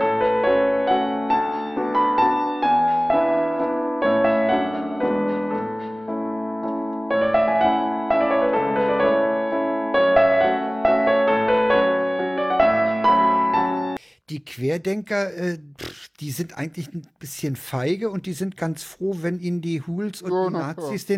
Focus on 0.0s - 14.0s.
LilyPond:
\new Staff \with { instrumentName = "Grand piano" } { \time 3/4 \key a \major \tempo 4 = 131 << { a'8 b'8 cis''4 fis''4 | a''4. b''8 a''4 | gis''4 e''4 r4 | cis''8 e''8 fis''4 b'4 |
a'2~ a'8 r8 | cis''16 d''16 e''16 gis''16 fis''4 e''16 d''16 cis''16 b'16 | a'8 b'16 d''16 cis''2 | cis''8 e''8 fis''4 e''8 cis''8 |
a'8 b'8 cis''4. d''16 fis''16 | \key fis \dorian e''4 b''4 a''4 | } \\ { a,4 <a cis' fis'>4 <a cis' fis'>4 | d,4 <b d' fis'>4 <b d' fis'>4 | e,4 <b d' e'>4 <b d' e'>4 | <a, a cis' e'>4 <fis, a d' fis'>4 <e, gis d' fis'>4 |
a,4 <a cis' e'>4 <a cis' e'>4 | a,4 <a cis' e'>4 <a cis' e'>4 | cis,4 <a cis' e'>4 <a cis' e'>4 | fis,4 <a cis' fis'>4 <a cis' fis'>4 |
a,4 <fis cis' fis'>4 <fis cis' fis'>4 | a,4 <fis cis' fis'>4 <fis cis' fis'>4 | } >> }